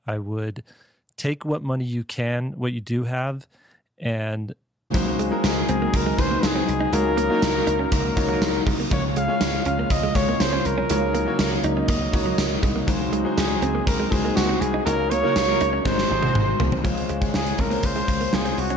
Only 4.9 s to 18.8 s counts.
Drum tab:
HH |x-x-x-x-x-x-x-x-|x-x-x-x-x-x-x-o-|x-x-x-x-x-x-x-x-|x-x-x-x-x-x-x-x-|
TB |----x-------x---|----x-------x---|----x-------x---|----x-------x---|
SD |----o-------o---|----o-------o---|----o-------o---|----o-------o---|
T1 |----------------|----------------|----------------|----------------|
T2 |----------------|----------------|----------------|----------------|
FT |----------------|----------------|----------------|----------------|
BD |o-------o-o-----|--------o-o---o-|o-------o-o-----|--------o-o---o-|

HH |x-x-x-x-x-x-x-x-|x-x-x-x---------|xxxx-xxxxxxx-xox|
TB |----x-------x---|----x-----------|----------------|
SD |----o-------o---|----o---oo------|----o-------o---|
T1 |----------------|-----------o----|----------------|
T2 |----------------|------------o---|----------------|
FT |----------------|--------------oo|----------------|
BD |o-------o-o-----|--------o-------|o--o--o-o-o-----|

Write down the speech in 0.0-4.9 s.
I would take what money you can, what you do have, and